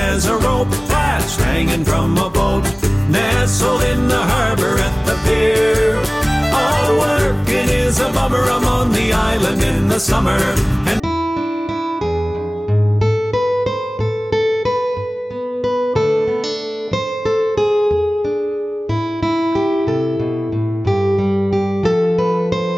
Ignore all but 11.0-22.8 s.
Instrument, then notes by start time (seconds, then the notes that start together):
steel-string acoustic guitar
11.03 E2 E4
11.36 D4
11.69 E4
12.01 E2 G#4
12.35 F2
12.68 G#2
13.01 A2 A4
13.33 B4
13.66 C5
13.99 A2 A4
14.32 A4
14.65 B4
14.97 G2
15.31 B3
15.64 B4
15.95 D3 A3 D4 A4
16.28 B3
16.44 D4
16.91 F3 C5
17.25 A4
17.57 G#4
17.91 E2
18.25 D4
18.89 A2 E4
19.23 E4
19.55 G4
19.87 C3 A4
20.20 B2
20.52 A2
20.85 G2 G4
21.19 G3
21.53 G4
21.83 F3 A4
22.18 B4
22.52 C5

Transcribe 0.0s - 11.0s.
as a rope that's hanging from a boat, nestled in the harbor at the pier. Working is a bummer. I'm on the island in the summer, and